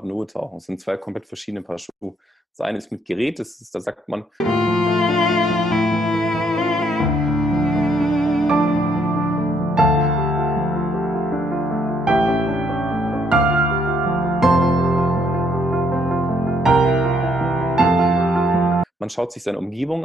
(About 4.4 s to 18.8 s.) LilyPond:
<<
  \new Staff \with { instrumentName = "Cello" } { \time 6/8 \key d \minor \tempo 4. = 52 f'4. e'4 f'16 e'16 | d'2~ d'8 r8 | r2. | r2. |
r2. | r2. | }
  \new Staff \with { instrumentName = "Grand piano" } { \time 6/8 \key d \minor << { r2. | r4. <d'' a'' d'''>4. | <a' f'' a''>2. | <g' e'' g''>4. <f'' d''' f'''>4. |
<c'' a'' c'''>2. | <bes' g'' bes''>4. <a' f'' a''>8 r4 | } \\ { a,16 f16 a16 d'16 a16 f16 a,16 e16 a16 e16 cis'16 a16 | d,16 a,16 f16 a16 d'16 a16 f16 a,16 f16 d'16 a16 f16 | d,16 f'16 g'16 f'16 f16 f'16 g'16 f'16 d'16 f'16 a16 f'16 | <a,, a,>16 cis'16 d'16 cis'16 a16 cis'16 d,16 f'16 g'16 f'16 f16 f'16 |
<f,, f,>16 f'16 g'16 f'16 f16 f'16 g'16 f'16 c'16 f'16 a16 f'16 | c,16 e'16 f'16 e'16 e16 e'16 f,16 f'16 g'16 f'16 f16 f'16 | } >> }
>>